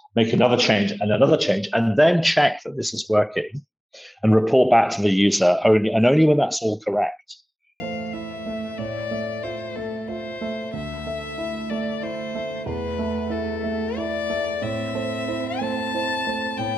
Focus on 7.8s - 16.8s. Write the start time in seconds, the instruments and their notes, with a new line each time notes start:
Already playing: grand piano A2 E3 C5 E5, cello A3, violin F5
7.80 grand piano A3 C5
8.13 grand piano E4 E5, violin E5
8.46 grand piano A3 E5
8.78 grand piano A2, violin D5
9.11 grand piano A3 E5
9.43 grand piano F4 E5, violin C5
9.75 grand piano A3 E5, violin A4
10.07 grand piano F4 E5, violin C5
10.41 grand piano A3 E5
10.73 grand piano D2, cello A3, violin E5
11.06 grand piano A3 E5
11.38 grand piano E4 E5
11.70 grand piano A3 E5, violin D5
12.02 grand piano E4 E5, violin C5
12.35 grand piano A3 E5
12.66 grand piano E2, violin B4
12.99 grand piano A3 E5
13.30 grand piano E4 E5, violin A4
13.64 grand piano A3 E5
13.97 grand piano E4 E5, violin D5
14.30 grand piano A3 E5
14.62 grand piano A2, cello C4, violin E5
14.94 grand piano A3 C5
15.28 grand piano E4 C5
15.61 grand piano A3 C5, violin A5
15.94 grand piano E4 C5
16.27 grand piano A3 C5
16.57 grand piano A2, cello B3, violin G5